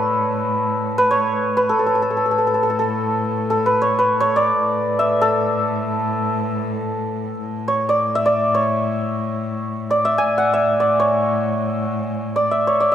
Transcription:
Already playing: cello A2, santur A4 B4 C#5
0.98 santur B4
1.11 santur C#5
1.57 santur B4
1.69 santur A4
1.79 cello A2, santur A4
1.86 santur A4
1.95 santur A4
2.02 santur A4
2.10 santur A4
2.17 santur A4
2.26 santur A4
2.31 santur A4
2.38 santur A4
2.47 santur A4
2.54 santur A4
2.63 santur A4
2.70 santur A4
2.79 santur A4
3.50 santur A4
3.66 santur B4
3.82 santur C#5
3.99 santur B4
4.20 santur C#5
4.36 santur D5
4.59 cello A2
4.99 santur E5
5.21 santur A4
7.41 cello A2
7.68 santur C#5
7.89 santur D5
8.15 santur E5
8.26 santur D5
8.55 santur C#5
9.90 santur D5
10.05 santur E5
10.18 santur G#5
10.24 cello A2
10.38 santur F#5
10.53 santur E5
10.80 santur D5
11.00 santur C#5
12.36 santur D5
12.51 santur E5
12.67 santur C#5
12.80 santur D5

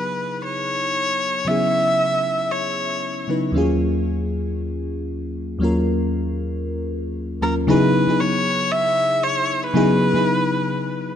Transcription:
Already playing: fm electric piano C#3 F#3 B3 D#4 E4 G#4, erhu B4
0.44 erhu C#5
1.45 fm electric piano C#3 F#3 B3 C#4, erhu E5
1.50 fm electric piano E4 G#4
2.51 erhu C#5
3.27 fm electric piano C#3 F#3 B3 D#4 E4 B4
3.52 fm electric piano D#2 F3 A#3 C#4
3.57 fm electric piano F#3 F4 G#4
5.59 fm electric piano D#2 F#3 A#3 C#4
5.63 fm electric piano F4 A#4
7.41 fm electric piano D#2 F#3 A#3 C#4 F4 A#4, erhu A#4
7.67 fm electric piano C#3 F#3 B3 D#4 E4 G#4, erhu B4
8.07 fm electric piano C#3 F#3 B3 D#4 E4 G#4
8.20 erhu C#5
8.72 erhu E5
9.24 erhu C#5
9.64 erhu B4
9.74 fm electric piano C#3 F#3 B3 D#4 E4 G#4
10.14 fm electric piano C#3 F#3 B3 D#4 E4 G#4

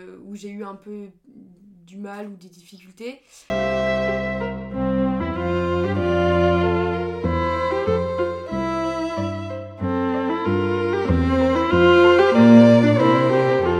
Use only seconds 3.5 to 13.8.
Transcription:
Already playing: cello C2, viola G4, violin C5 E5
4.07 viola G4
4.41 viola A#4
4.73 cello C2, viola C4, violin C4
5.21 cello E2, viola E4, violin E4
5.36 cello F2, violin F4 C5, viola F4
5.84 cello G2, violin G4, viola G4
5.99 cello F2, viola F4, violin F4 D5
6.62 violin A4
6.93 violin A#4
7.24 cello E2, viola E4, violin C5
7.55 violin C5
7.71 viola G4
7.87 cello F2, viola A4, violin C5
8.18 viola F4, violin C5
8.51 cello C2, viola E4, violin E5
8.84 violin C5
9.16 cello G2, violin D5
9.49 violin C5
9.81 cello F#2, viola C4, violin A4
10.14 violin D5
10.30 viola E4
10.45 cello G2, viola F4, violin A#4
10.78 violin A#4
10.93 viola G4
11.08 cello E2, viola C4, violin C5
11.41 violin A#4
11.55 viola E4
11.71 cello F2, viola F4, violin C5
12.04 violin A4
12.19 viola G4
12.35 cello A#2, viola A#3, violin D5
12.83 viola D4
12.99 cello C3, viola E4, violin A#4 C5
13.32 viola G4
13.65 cello F2, viola F4, violin A4

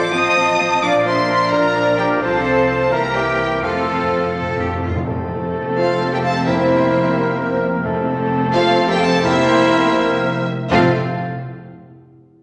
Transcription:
Already playing: french horn section F3 F4, cello section A4, clarinet C5, trumpet section C5, violin section D5 D6, flute section F5
0.13 double bass section A1, viola section F3 C4, bassoon F3, cello section C4, clarinet C5, cor anglais D#5, violin section D#5 D#6, flute section A5
0.36 viola section F3 C4
0.59 viola section F3 C4
0.82 double bass section A#1, viola section F3 D4, bassoon F3, cello section D4, french horn section D4, trumpet section A#4, violin section D5 D6, cor anglais D5, clarinet D5, flute section F5
1.05 viola section F3 D4, violin section C5 C6, cor anglais C5, flute section E5
1.28 viola section F3 D4
1.51 double bass section A#1, viola section F3 D4, bassoon F3, violin section A#4 A#5, cor anglais A#4, clarinet D5, flute section D5
1.74 viola section F3 D4
1.98 viola section F3 D4, violin section G4 G5, cor anglais G4, flute section A#4
2.21 double bass section C2, viola section F3 C4, bassoon F3, french horn section F3 C4, cello section F4, violin section A4 A5, cor anglais A4, trumpet section C5, flute section C5, clarinet C5
2.45 cello section A4
2.69 cello section F4
2.90 double bass section C2, french horn section E3 C4, viola section E3 A#3, bassoon E3, cello section G4, trumpet section A#4, violin section A#4 A#5, clarinet A#4, cor anglais A#4, flute section E5
3.15 violin section G4 G5, cor anglais G4, flute section A#4
3.61 timpani F2, double bass section F2, french horn section F3 C4, viola section F3 A3, bassoon F3, violin section F4 F5, cor anglais F4, flute section A4, clarinet A4, trumpet section A4, cello section A4
3.70 timpani F2
3.78 timpani F2
3.85 timpani F2
3.93 timpani F2
4.01 timpani F2
4.09 timpani F2
4.17 timpani F2
4.25 timpani F2
4.33 timpani F2, cello section A4
4.41 timpani F2
4.49 timpani F2
4.57 timpani F2, cello section G4
4.64 timpani F2
4.72 timpani F2
4.80 timpani F2
4.84 timpani F2, cello section F4
4.95 timpani F2
5.05 double bass section F1, cello section F2, timpani F2, bassoon C3, french horn section A3 C4, viola section A3 C4, cor anglais A4
5.76 clarinet F4, violin section A4 F5, flute section C5
6.11 clarinet G4, violin section A#4 G5, flute section E5
6.23 clarinet A4, violin section C5 A5, flute section F5
6.45 timpani F2, french horn section A#3, viola section A#3, clarinet E4, violin section G4 E5, cor anglais A#4, flute section C5
7.84 double bass section F1, timpani F2, cello section F2, bassoon C3, viola section A3 C4, french horn section A3 C4, cor anglais A4
8.52 clarinet F4, violin section A4 F5, flute section C5
8.87 clarinet G4, violin section A#4 G5, flute section E5
9.00 clarinet A4, violin section C5 A5, flute section F5
9.23 timpani F2, french horn section A#3, viola section A#3, clarinet E4, violin section G4 E5, cor anglais A#4, flute section C5
10.70 double bass section F1, timpani F2, cello section F2, bassoon C3, french horn section A3 C4, viola section A3 C4, violin section F4 F5, clarinet F4, cor anglais A4, flute section F5

